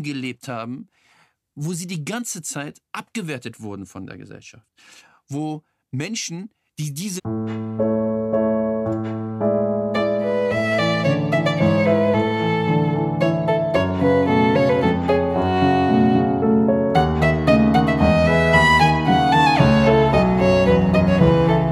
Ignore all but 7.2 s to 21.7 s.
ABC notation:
X:1
M:3/4
L:1/16
Q:1/4=112
K:A
V:1 name="Violin"
z12 | z8 d2 B2 | e2 d2 c2 e d c2 B2 | A6 z2 c2 A2 |
c2 B2 A2 c B A2 G2 | F6 z6 | [K:Bmix] f2 e2 d2 f e d2 e2 | b2 g2 f2 a g c2 A2 |
d2 c2 B2 d c B2 A2 |]
V:2 name="Cello" clef=bass
z12 | z12 | z4 C,4 E,4 | z4 E,4 E,4 |
z4 A,4 G,4 | z4 A,4 A,4 | [K:Bmix] z4 A,4 G,4 | z4 F,4 A,4 |
F,4 F,4 E,4 |]
V:3 name="Grand piano" clef=bass
A,,4 [A,Ec]4 [A,Ec]4 | A,,4 [G,Ed]4 [G,Ed]4 | A,,2 E,2 D,2 E,2 G,,2 [Ee]2 | A,,2 E,2 D,2 E,2 E2 e2 |
F,,2 C,2 B,,2 C,2 ^E,,2 [Gc]2 | F,,2 C,2 B,,2 C,2 A2 c2 | [K:Bmix] D,,2 D,2 C,2 D,2 E,,2 [GB]2 | D,,2 D,2 C,2 D,2 C,,2 [EA]2 |
B,,,2 F,,2 E,,2 F,,2 C,,2 [Ee]2 |]